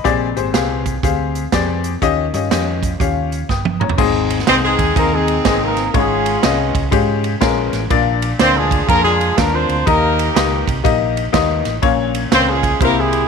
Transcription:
Already playing: D#5 B5
0.04 A#1 A#2 C4 G4 G#4 D5, kick, closed hi-hat
0.36 G#1 C4 G4 G#4 C5, closed hi-hat
0.53 C2 C4 G4 G#4 F5, snare, closed hi-hat
0.86 kick, closed hi-hat
1.03 D2 C4 G4 G#4 F5, kick, closed hi-hat
1.35 closed hi-hat
1.52 F2 C4 G4 G#4 D5, kick, snare, closed hi-hat
1.84 closed hi-hat
2.02 D#2 D#3 C#4 F4 G4 D#5, kick, closed hi-hat
2.33 G2 C#4 F4 G4 D#5, closed hi-hat
2.50 F2 C#4 F4 G4 D#5, snare, closed hi-hat
2.83 kick, closed hi-hat
3.00 D#2 C#4 F4 G4 F5, kick, closed hi-hat
3.32 closed hi-hat
3.49 G1 G5 D#6, kick, snare
3.65 high tom
3.80 C#5 A#5, mid tom
3.89 floor tom
3.98 G#1 G#2 C4 D#4 G#4 D#5, kick, crash
4.30 ride
4.39 snare
4.47 C2 C4 D#4 G#4 C5 D#5, snare, ride
4.64 G#3 C4 D#4 G#4
4.79 D#2, kick, ride
4.95 D#2 A#3 C4 D#4 G#4 A#4 D#5, kick, ride
5.13 G#3 C4 D#4 G#4
5.28 ride
5.45 G#1 G#3 C4 D#4 G#4 D#5, kick, snare, ride
5.62 A#3 D#4 A#4
5.76 snare, ride
5.94 G#1 G#2 G#3 C#4 F4 G#4 C#5, kick, ride
6.26 ride
6.43 C2 G#3 C#4 F4 D#5, snare, ride
6.75 C#2, kick, ride
6.91 G#2 G#3 C#4 F4 G4, kick, ride
7.24 ride
7.41 A#1 G#3 C#4 F4 A#4, kick, snare, ride
7.73 A1, snare, ride
7.90 A#1 A#2 A#3 D4 F4 D5, kick, ride
8.22 ride
8.39 D2 A#3 C4 D4 F4 C5 D5, snare, ride
8.56 G#3 D4 F4 G#4
8.71 kick, ride
8.88 F2 A#3 D4 F4 G#4 A#4, kick, ride
9.04 G#3 D4 F4 G#4
9.21 ride
9.37 D#2 A#3 D4 F4 A#4, kick, snare, ride
9.53 C4 F4 C5
9.69 D2, ride
9.86 D#2 D#3 A#3 D#4 G4 A#4 D#5, kick, ride
10.19 ride
10.35 C#2 A#3 D#4 G4 D#5, snare, ride
10.67 C2, kick, ride
10.84 A#1 A#3 D#4 G4 D#5, kick, ride
11.17 ride
11.33 D#2 A#3 D#4 G4 D#5, kick, snare, ride
11.65 A1, snare, ride
11.82 A#1 A#2 A#3 C#4 F4 C#5, kick, ride
12.15 ride
12.31 C#2 A#3 C4 C#4 F4 C5 C#5, snare, ride
12.49 G#3 C#4 F4 G#4
12.63 kick, ride
12.81 C2 C3 A#3 E4 G4 A#4 C5, kick, ride
12.98 G#3 E4 G#4
13.13 ride

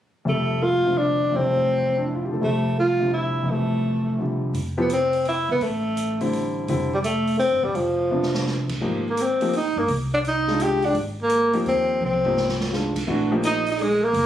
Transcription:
0.25 F2 C3 G3 A3
0.30 A3
0.63 F4
0.85 C3 D3 F3 G3
0.98 D4
1.32 F2 C3 E3 G3
1.36 A3 C4
1.87 C4
1.97 D4
2.05 E4
2.15 F4
2.25 G4
2.29 D3 F3 A3
2.33 A4
2.41 F2 C3 G3 A3
2.80 F4
3.00 C3 D3 F3 G3
3.14 E4
3.43 F2 C3
3.48 E3 G3 A3
3.54 A3
4.18 C3 D3 F3 G3
4.54 F1, open hi-hat
4.77 F3 B3 E4 G4
4.90 C4, closed hi-hat
5.13 open hi-hat
5.25 E4, open hi-hat
5.49 C2 B3
5.61 A1 A3, open hi-hat
5.97 closed hi-hat
6.21 D3 G3 C4 E4, open hi-hat
6.33 open hi-hat
6.68 F1 D3 G3 C4 E4, open hi-hat
6.94 G3
7.04 A3, closed hi-hat
7.27 open hi-hat
7.39 C4, open hi-hat
7.51 G1
7.63 E1 G3
7.74 F1 F3, open hi-hat
8.11 C3 F3 B3 D4
8.23 snare
8.34 snare
8.47 snare
8.69 kick, crash
8.81 G#1 F3 A#3 D#4 G4
9.10 A#3
9.17 closed hi-hat
9.21 C4
9.41 F3 A#3 D#4 G4, open hi-hat
9.53 D#4, open hi-hat
9.76 G1 A#3
9.88 C2, open hi-hat
10.14 D4
10.24 D#4, closed hi-hat
10.48 D#3 G#3 D4 F4, snare
10.60 G4, closed hi-hat
10.82 D4, open hi-hat
10.95 G#1, open hi-hat
11.23 A#3
11.30 closed hi-hat
11.53 F3 A#3 D#4 G4, open hi-hat
11.65 D#2 C4, open hi-hat
12.01 C2, high tom
12.05 C4
12.13 high tom
12.25 F3 A#3 D#4 G4, floor tom
12.37 snare
12.49 snare
12.60 snare
12.73 D#3 G#3 D4 F4, snare
12.96 kick, crash
13.07 A#1 E3 A3 D4 F#4
13.32 F3 A#3 D#4 G4
13.43 D#4 D#5, closed hi-hat
13.66 D#5, open hi-hat
13.71 D#4
13.78 G#4, open hi-hat
13.83 G#3
14.02 A#3 A#4
14.13 F1, open hi-hat

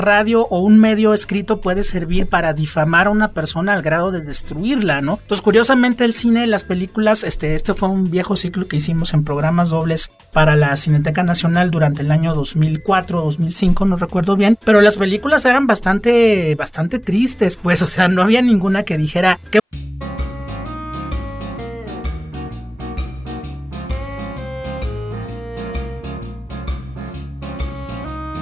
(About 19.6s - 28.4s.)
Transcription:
19.73 C#2, closed hi-hat
20.01 F3 G#3 C4 C#4 F4, closed hi-hat
20.18 C2, kick, cross-stick, closed hi-hat
20.47 G#1 F3 G#3 C4 F4, closed hi-hat
20.65 A#1 D#4, closed hi-hat
20.93 C#2 F3 G#3 C4 F4, closed hi-hat
21.11 G#1 C#4, kick, cross-stick, closed hi-hat
21.40 F3 G#3 C4 F4, closed hi-hat
21.57 B1 A#3, closed hi-hat
21.86 F#3 A#3 D#4 F#4, closed hi-hat
22.04 D#2, kick, cross-stick, closed hi-hat
22.32 C#2 F#3 A#3 D#4 F#4, closed hi-hat
22.51 A#1, closed hi-hat
22.79 B1 F#3 A#3 D#4 F#4, closed hi-hat
22.97 C2, kick, cross-stick, closed hi-hat
23.25 F#3 A#3 D#4 F#4, closed hi-hat
23.43 C#2, closed hi-hat
23.71 F3 G#3 C4 F4, closed hi-hat
23.89 G#1 C#4, kick, cross-stick, closed hi-hat
24.17 F3 G#3 C4 F4, closed hi-hat
24.36 C2 C4, closed hi-hat
24.64 C#2 F3 G#3 C4 F4, closed hi-hat
24.82 A1 G#3, kick, cross-stick, closed hi-hat
25.10 F3 G#3 A#3 C4 F4, open hi-hat
25.28 A#1, closed hi-hat
25.56 F3 G#3 C#4 F4, closed hi-hat
25.73 C2, kick, cross-stick, closed hi-hat
26.03 C#2 F3 G#3 C#4 F4, closed hi-hat
26.21 A#1, closed hi-hat
26.49 C2 F3 G#3 C#4 F4, closed hi-hat
26.67 C2, kick, cross-stick, closed hi-hat
26.96 F3 G#3 C#4 F4, open hi-hat
27.14 C#2, closed hi-hat
27.41 F3 G#3 C4 C#4 F4, closed hi-hat
27.59 C2, kick, cross-stick, closed hi-hat
27.88 A#1 F3 G#3 C4 F4, closed hi-hat
28.05 C2 D#4, closed hi-hat
28.34 D#2 F3 G#3 C4 F4, closed hi-hat

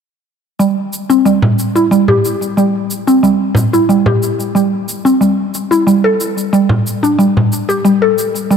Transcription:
0.59 G3, shaker
0.93 shaker
1.10 C4, shaker
1.25 G3, shaker
1.42 frame drum
1.59 shaker
1.76 E4, shaker
1.91 G3, shaker
2.08 G4, frame drum
2.25 shaker
2.42 shaker
2.57 G3, shaker
2.91 shaker
3.07 C4, shaker
3.23 G3, shaker
3.55 frame drum, shaker
3.73 E4, shaker
3.89 G3, shaker
4.06 G4, frame drum
4.23 shaker
4.40 shaker
4.55 G3, shaker
4.89 shaker
5.05 C4, shaker
5.21 G3, shaker
5.55 shaker
5.71 E4, shaker
5.87 G3, shaker
6.04 A4
6.21 shaker
6.38 shaker
6.53 G3, shaker
6.69 frame drum
6.87 shaker
7.03 D4, shaker
7.19 G3, shaker
7.37 frame drum
7.53 shaker
7.69 G4, shaker
7.85 G3, shaker
8.02 A4
8.18 shaker
8.36 shaker
8.51 G3, shaker

